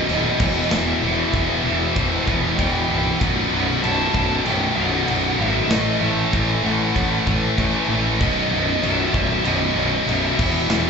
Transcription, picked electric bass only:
0.09 0.29 D#1 medium
0.40 0.61 E1 medium
0.72 0.92 E1 medium
1.03 1.23 E1 loud
1.33 1.54 E1 medium
1.64 1.85 E1 medium
1.97 2.17 E1 medium
2.28 2.48 E1 medium
2.59 2.79 E1 medium
2.90 3.10 C1 medium
3.21 3.42 B0 medium
3.52 3.72 B0 loud
3.83 4.04 B0 medium
4.15 4.35 B0 loud
4.46 4.66 B0 medium
4.78 4.98 B0 medium
5.08 5.29 B0 medium
5.39 5.60 G#1 medium
5.69 5.90 A1 medium
6.01 6.22 A1 medium
6.34 6.54 A1 medium
6.63 6.84 A1 medium
6.96 7.16 A1 medium
7.27 7.47 A1 medium
7.58 7.78 A1 medium
7.89 8.20 A1 medium
8.20 8.41 B0 medium
8.51 8.72 B0 loud
8.83 9.03 B0 medium
9.14 9.34 B0 medium
9.45 9.65 B0 medium
9.76 9.96 B0 loud
10.06 10.27 B0 loud
10.39 10.59 E1 medium
10.69 10.89 E1 loud

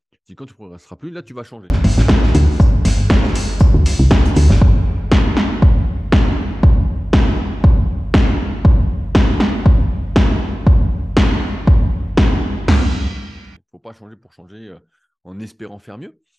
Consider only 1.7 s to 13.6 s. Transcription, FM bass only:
1.84 1.95 G1 loud
1.98 2.31 A1 medium
2.35 2.46 D2 loud
2.85 3.45 G1 medium
3.74 3.84 D2 medium
3.99 4.09 C2 medium
4.36 4.47 D2 medium
4.50 4.60 G1 medium

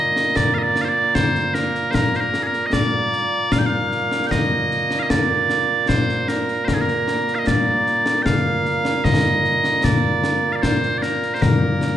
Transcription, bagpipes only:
0.00 11.96 A#2 medium
0.00 11.96 A#3 medium
0.00 0.36 D#5 loud
0.36 0.54 D5 loud
0.54 0.58 F5 medium
0.58 0.63 D#5 medium
0.63 0.81 D5 loud
0.81 0.89 C5 medium
0.81 0.85 F5 medium
0.89 1.15 D5 loud
1.15 1.54 C5 medium
1.54 1.91 A#4 medium
1.91 2.16 A#4 medium
1.91 1.95 C5 medium
2.16 2.20 C5 medium
2.20 2.43 A#4 medium
2.43 2.47 G#4 medium
2.43 2.66 A#4 medium
2.66 2.73 D#5 medium
2.73 3.52 D5 loud
3.52 3.59 F5 loud
3.59 3.66 G5 medium
3.66 4.27 F5 medium
4.27 4.31 G5 loud
4.31 5.00 D#5 loud
5.00 5.10 D#5 medium
5.00 5.03 F5 medium
5.10 5.88 D5 loud
5.88 6.28 C5 medium
6.28 6.65 A#4 medium
6.65 6.74 A#4 medium
6.65 6.68 C5 medium
6.74 6.81 G#4 medium
6.81 7.35 A#4 medium
7.35 7.39 F5 medium
7.39 7.47 D#5 medium
7.47 8.22 D5 loud
8.22 9.04 F5 medium
8.22 8.26 G5 medium
9.04 9.84 D#5 loud
9.84 10.52 D5 medium
10.52 10.62 D5 medium
10.52 10.56 F5 medium
10.62 10.98 C5 medium
10.98 11.02 D5 medium
11.02 11.34 A#4 medium
11.34 11.42 C5 medium
11.42 11.96 A#4 medium

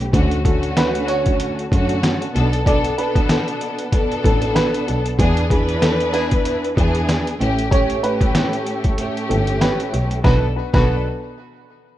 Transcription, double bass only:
0.14 1.68 D2 loud
1.72 2.09 F#2 medium
2.35 2.83 B1 loud
4.25 4.48 A1 loud
4.88 5.01 B1 medium
5.19 6.73 E2 loud
6.77 7.15 E2 loud
7.41 7.88 A1 medium
9.30 9.54 G1 loud
9.93 10.07 B1 loud
10.25 10.44 B1 loud
10.74 11.03 B1 loud

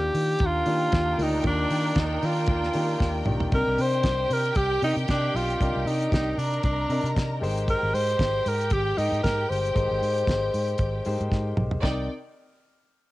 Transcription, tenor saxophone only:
0.00 0.47 G4 loud
0.46 1.24 F4 loud
1.22 1.46 D#4 medium
1.47 2.01 D4 medium
1.99 2.27 D#4 medium
2.25 3.28 F4 medium
3.54 3.82 A#4 loud
3.81 4.34 C5 loud
4.33 4.58 A#4 loud
4.56 4.82 G4 loud
4.84 4.95 D#4 loud
5.10 5.37 D4 loud
5.36 5.88 F4 medium
5.87 6.12 D#4 medium
6.14 6.40 D#4 medium
6.39 6.64 D4 medium
6.64 7.12 D4 medium
7.70 7.96 A#4 loud
7.94 8.50 C5 loud
8.48 8.74 A#4 loud
8.72 8.99 G4 loud
8.98 9.22 D#4 medium
9.23 9.51 A#4 loud
9.49 11.31 C5 loud

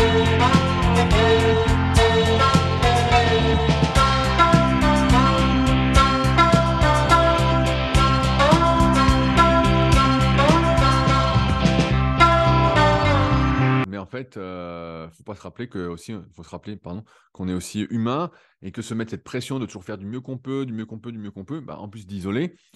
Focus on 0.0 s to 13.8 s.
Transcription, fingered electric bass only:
0.00 0.19 F1 medium
0.24 0.48 F1 medium
0.52 0.76 F1 medium
0.82 1.05 F1 medium
1.11 1.34 F1 medium
1.36 1.61 F1 medium
1.68 2.14 F1 medium
2.23 2.47 F1 medium
2.53 2.76 F1 medium
2.82 3.05 F1 medium
3.11 3.34 F1 medium
3.39 3.85 D2 medium
3.96 4.19 C2 medium
4.25 4.48 C2 medium
4.53 4.76 C2 medium
4.81 5.04 C2 medium
5.10 5.33 C2 medium
5.37 5.61 C2 medium
5.67 6.13 C2 medium
6.24 6.47 C2 medium
6.53 6.75 C2 medium
6.81 7.04 C2 medium
7.08 7.32 C2 medium
7.38 7.84 C2 medium
7.94 8.17 C2 medium
8.23 8.46 C2 medium
8.52 8.75 C2 medium
8.80 9.03 C2 medium
9.08 9.31 C2 medium
9.35 9.59 C2 medium
9.65 10.11 C2 medium
10.20 10.43 C2 medium
10.49 10.72 C2 medium
10.78 11.01 C2 medium
11.07 11.30 C2 medium
11.35 11.81 C2 medium
11.91 12.10 C2 medium
12.18 12.38 C2 medium
12.46 12.66 C2 medium
12.75 12.95 A#1 medium
13.03 13.23 G1 medium
13.31 13.51 C2 medium
13.58 13.79 C3 medium

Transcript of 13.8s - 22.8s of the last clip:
Mais en fait, euh, faut pas se rappeler que aussi, faut se rappeler, pardon, qu'on est aussi humain et que se mettre cette pression de toujours faire du mieux qu'on peut, du mieux qu'on peut, du mieux qu'on peut, bah, en plus d'isoler,